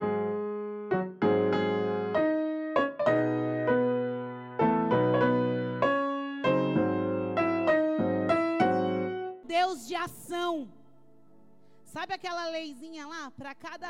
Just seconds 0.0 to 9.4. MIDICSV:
0, 0, Header, 1, 2, 480
1, 0, Start_track
1, 0, Tempo, 614754
1, 960, Time_signature, 6, 3, 24, 8
1, 7366, End_track
2, 0, Start_track
2, 0, Title_t, "Upright piano"
2, 0, Program_c, 0, 0
2, 0, Note_on_c, 0, 44, 46
2, 0, Note_on_c, 0, 54, 40
2, 0, Note_on_c, 0, 68, 64
2, 13, Note_on_c, 0, 56, 50
2, 208, Note_off_c, 0, 44, 0
2, 210, Note_off_c, 0, 54, 0
2, 695, Note_off_c, 0, 56, 0
2, 711, Note_on_c, 0, 66, 66
2, 727, Note_on_c, 0, 54, 50
2, 740, Note_off_c, 0, 68, 0
2, 766, Note_off_c, 0, 66, 0
2, 780, Note_off_c, 0, 54, 0
2, 950, Note_on_c, 0, 68, 73
2, 955, Note_on_c, 0, 44, 48
2, 963, Note_on_c, 0, 54, 43
2, 967, Note_on_c, 0, 60, 49
2, 970, Note_on_c, 0, 56, 58
2, 1179, Note_off_c, 0, 68, 0
2, 1188, Note_off_c, 0, 56, 0
2, 1191, Note_on_c, 0, 68, 86
2, 1207, Note_on_c, 0, 56, 54
2, 1646, Note_off_c, 0, 44, 0
2, 1650, Note_off_c, 0, 54, 0
2, 1652, Note_off_c, 0, 56, 0
2, 1652, Note_off_c, 0, 60, 0
2, 1675, Note_on_c, 0, 75, 73
2, 1690, Note_off_c, 0, 68, 0
2, 1693, Note_on_c, 0, 63, 60
2, 2135, Note_off_c, 0, 63, 0
2, 2155, Note_on_c, 0, 73, 79
2, 2172, Note_off_c, 0, 75, 0
2, 2172, Note_on_c, 0, 61, 59
2, 2197, Note_off_c, 0, 73, 0
2, 2213, Note_off_c, 0, 61, 0
2, 2337, Note_on_c, 0, 74, 66
2, 2391, Note_on_c, 0, 75, 84
2, 2395, Note_on_c, 0, 47, 49
2, 2396, Note_off_c, 0, 74, 0
2, 2400, Note_on_c, 0, 68, 43
2, 2405, Note_on_c, 0, 63, 67
2, 2408, Note_on_c, 0, 59, 54
2, 2851, Note_off_c, 0, 63, 0
2, 2868, Note_on_c, 0, 71, 73
2, 2873, Note_off_c, 0, 59, 0
2, 2885, Note_on_c, 0, 59, 60
2, 2890, Note_off_c, 0, 75, 0
2, 3571, Note_off_c, 0, 59, 0
2, 3585, Note_on_c, 0, 69, 74
2, 3596, Note_on_c, 0, 52, 38
2, 3601, Note_on_c, 0, 57, 57
2, 3601, Note_on_c, 0, 59, 47
2, 3615, Note_off_c, 0, 71, 0
2, 3806, Note_off_c, 0, 47, 0
2, 3809, Note_off_c, 0, 68, 0
2, 3814, Note_off_c, 0, 52, 0
2, 3815, Note_off_c, 0, 69, 0
2, 3816, Note_off_c, 0, 59, 0
2, 3824, Note_off_c, 0, 57, 0
2, 3832, Note_on_c, 0, 71, 77
2, 3837, Note_on_c, 0, 47, 49
2, 3841, Note_on_c, 0, 54, 41
2, 3846, Note_on_c, 0, 59, 65
2, 3846, Note_on_c, 0, 63, 50
2, 4012, Note_on_c, 0, 73, 59
2, 4016, Note_off_c, 0, 59, 0
2, 4027, Note_off_c, 0, 71, 0
2, 4066, Note_on_c, 0, 71, 87
2, 4073, Note_off_c, 0, 73, 0
2, 4082, Note_on_c, 0, 59, 62
2, 4521, Note_off_c, 0, 71, 0
2, 4527, Note_off_c, 0, 47, 0
2, 4529, Note_off_c, 0, 54, 0
2, 4529, Note_off_c, 0, 59, 0
2, 4531, Note_off_c, 0, 63, 0
2, 4546, Note_on_c, 0, 73, 77
2, 4562, Note_on_c, 0, 61, 59
2, 5009, Note_off_c, 0, 61, 0
2, 5029, Note_on_c, 0, 72, 93
2, 5034, Note_on_c, 0, 49, 39
2, 5038, Note_on_c, 0, 54, 38
2, 5040, Note_on_c, 0, 63, 45
2, 5045, Note_on_c, 0, 60, 65
2, 5047, Note_off_c, 0, 73, 0
2, 5252, Note_off_c, 0, 49, 0
2, 5254, Note_off_c, 0, 54, 0
2, 5255, Note_off_c, 0, 63, 0
2, 5270, Note_off_c, 0, 60, 0
2, 5273, Note_on_c, 0, 44, 47
2, 5276, Note_on_c, 0, 54, 43
2, 5281, Note_on_c, 0, 60, 55
2, 5753, Note_on_c, 0, 76, 80
2, 5766, Note_on_c, 0, 64, 59
2, 5775, Note_off_c, 0, 72, 0
2, 5965, Note_off_c, 0, 44, 0
2, 5966, Note_off_c, 0, 54, 0
2, 5969, Note_off_c, 0, 60, 0
2, 5986, Note_off_c, 0, 64, 0
2, 5992, Note_on_c, 0, 75, 85
2, 6003, Note_off_c, 0, 76, 0
2, 6006, Note_on_c, 0, 63, 67
2, 6235, Note_on_c, 0, 44, 38
2, 6238, Note_on_c, 0, 54, 34
2, 6240, Note_on_c, 0, 60, 43
2, 6451, Note_off_c, 0, 63, 0
2, 6452, Note_off_c, 0, 44, 0
2, 6454, Note_off_c, 0, 54, 0
2, 6455, Note_off_c, 0, 60, 0
2, 6474, Note_on_c, 0, 76, 91
2, 6487, Note_on_c, 0, 64, 69
2, 6489, Note_off_c, 0, 75, 0
2, 6699, Note_off_c, 0, 76, 0
2, 6706, Note_off_c, 0, 64, 0
2, 6713, Note_on_c, 0, 78, 99
2, 6715, Note_on_c, 0, 44, 49
2, 6719, Note_on_c, 0, 54, 44
2, 6725, Note_on_c, 0, 60, 54
2, 6725, Note_on_c, 0, 66, 69
2, 7035, Note_off_c, 0, 44, 0
2, 7037, Note_off_c, 0, 54, 0
2, 7040, Note_off_c, 0, 60, 0
2, 7224, Note_off_c, 0, 78, 0
2, 7230, Note_off_c, 0, 66, 0
2, 7366, End_track
0, 0, End_of_file